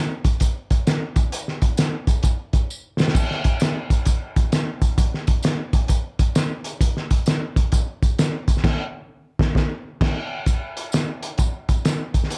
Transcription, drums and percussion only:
0.25 kick loud
0.25 closed hi-hat medium
0.25 tambourine medium
0.40 kick medium
0.40 closed hi-hat medium
0.40 tambourine loud
0.71 kick medium
0.71 closed hi-hat medium
0.71 tambourine medium
0.87 snare loud
0.87 closed hi-hat medium
0.87 tambourine medium
1.16 kick loud
1.16 closed hi-hat medium
1.16 tambourine medium
1.32 closed hi-hat medium
1.32 tambourine medium
1.48 snare soft
1.62 kick medium
1.62 closed hi-hat medium
1.62 tambourine medium
1.77 snare loud
1.77 closed hi-hat medium
1.77 tambourine medium
2.07 kick loud
2.07 closed hi-hat medium
2.07 tambourine medium
2.23 kick medium
2.23 closed hi-hat medium
2.23 tambourine loud
2.53 kick medium
2.53 closed hi-hat medium
2.53 tambourine medium
2.70 tambourine medium
2.99 snare medium
2.99 tambourine medium
3.08 snare medium
3.15 kick loud
3.15 crash medium
3.15 tambourine loud
3.31 snare soft
3.44 kick medium
3.44 closed hi-hat medium
3.44 tambourine medium
3.60 snare loud
3.60 closed hi-hat medium
3.60 tambourine medium
3.90 kick loud
3.90 closed hi-hat medium
3.90 tambourine medium
4.05 kick medium
4.05 closed hi-hat medium
4.05 tambourine loud
4.36 kick loud
4.36 closed hi-hat medium
4.36 tambourine medium
4.52 snare loud
4.52 closed hi-hat medium
4.52 tambourine medium
4.82 kick medium
4.82 closed hi-hat medium
4.82 tambourine medium
4.98 kick loud
4.98 closed hi-hat loud
4.98 tambourine loud
5.14 snare soft
5.27 kick medium
5.27 closed hi-hat medium
5.27 tambourine medium
5.43 snare loud
5.43 closed hi-hat medium
5.43 tambourine medium
5.73 kick loud
5.73 closed hi-hat medium
5.73 tambourine soft
5.88 kick medium
5.88 closed hi-hat medium
5.88 tambourine loud
6.19 kick loud
6.19 closed hi-hat medium
6.19 tambourine medium
6.35 snare loud
6.35 closed hi-hat medium
6.35 tambourine medium
6.64 closed hi-hat medium
6.64 tambourine medium
6.81 kick loud
6.81 closed hi-hat medium
6.81 tambourine loud
6.97 snare soft
7.10 kick medium
7.10 closed hi-hat medium
7.10 tambourine medium
7.26 snare loud
7.26 closed hi-hat medium
7.26 tambourine medium
7.56 kick loud
7.56 closed hi-hat medium
7.56 tambourine soft
7.72 kick loud
7.72 closed hi-hat medium
7.72 tambourine loud
8.03 kick medium
8.03 closed hi-hat medium
8.03 tambourine medium
8.19 snare loud
8.19 closed hi-hat medium
8.19 tambourine medium
8.48 kick medium
8.48 closed hi-hat medium
8.48 tambourine medium
8.57 snare soft
8.64 kick loud
8.64 snare loud
8.64 crash medium
9.39 kick loud
9.39 snare loud
9.55 kick loud
9.55 snare loud
10.01 kick loud
10.01 snare loud
10.01 crash medium
10.46 kick loud
10.46 closed hi-hat medium
10.46 tambourine loud
10.77 closed hi-hat medium
10.77 tambourine medium
10.92 snare medium
10.92 closed hi-hat medium
10.92 tambourine medium
11.23 closed hi-hat medium
11.23 tambourine medium
11.38 kick loud
11.38 closed hi-hat medium
11.38 tambourine loud
11.69 kick medium
11.69 closed hi-hat medium
11.69 tambourine medium
11.85 snare loud
11.85 closed hi-hat medium
11.85 tambourine medium
12.14 kick medium
12.14 closed hi-hat medium
12.14 tambourine medium
12.24 snare soft
12.30 closed hi-hat medium
12.30 tambourine medium

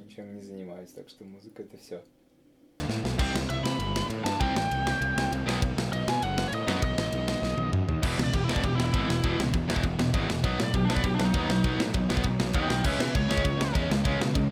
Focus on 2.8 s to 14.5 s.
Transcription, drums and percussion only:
2.90 snare medium
3.05 snare medium
3.19 kick loud
3.19 crash loud
3.36 snare loud
3.50 ride medium
3.66 snare loud
3.80 ride medium
3.96 snare loud
4.10 ride medium
4.26 snare loud
4.41 kick loud
4.41 ride medium
4.56 snare loud
4.71 ride medium
4.87 snare loud
5.02 ride medium
5.18 snare loud
5.32 ride medium
5.49 snare loud
5.62 kick loud
5.62 ride medium
5.78 snare loud
5.93 ride medium
6.08 snare loud
6.22 ride medium
6.38 snare loud
6.53 ride medium
6.68 snare loud
6.82 kick loud
6.82 ride medium
6.98 snare loud
7.12 ride medium
7.28 snare loud
7.43 snare medium
7.58 high tom medium
7.73 mid tom loud
7.89 floor tom medium
8.03 kick loud
8.03 crash loud
8.19 snare loud
8.34 kick loud
8.34 ride medium
8.49 snare loud
8.56 kick medium
8.63 kick loud
8.63 ride medium
8.80 snare loud
8.94 kick loud
8.94 ride medium
9.10 snare loud
9.23 kick loud
9.23 ride medium
9.40 snare loud
9.54 kick loud
9.54 ride medium
9.70 snare loud
9.76 kick medium
9.83 kick loud
9.83 ride medium
9.99 snare loud
10.14 kick loud
10.14 ride medium
10.30 snare loud
10.44 kick loud
10.44 ride medium
10.60 snare loud
10.74 kick loud
10.74 ride medium
10.90 snare loud
10.97 kick medium
11.04 kick loud
11.04 ride medium
11.19 snare loud
11.34 kick loud
11.34 ride medium
11.50 snare loud
11.64 kick loud
11.64 ride medium
11.80 snare loud
11.94 kick loud
11.94 ride medium
12.10 snare loud
12.17 kick medium
12.23 kick medium
12.23 ride medium
12.40 snare loud
12.53 kick loud
12.53 ride medium
12.70 snare loud
12.84 kick loud
12.84 crash loud
13.00 snare loud
13.15 kick loud
13.15 ride medium
13.31 snare loud
13.37 kick medium
13.45 kick loud
13.45 ride medium
13.61 snare loud
13.75 kick loud
13.75 ride medium
13.91 snare loud
14.05 kick loud
14.05 ride medium
14.21 snare loud
14.35 kick loud
14.35 ride medium

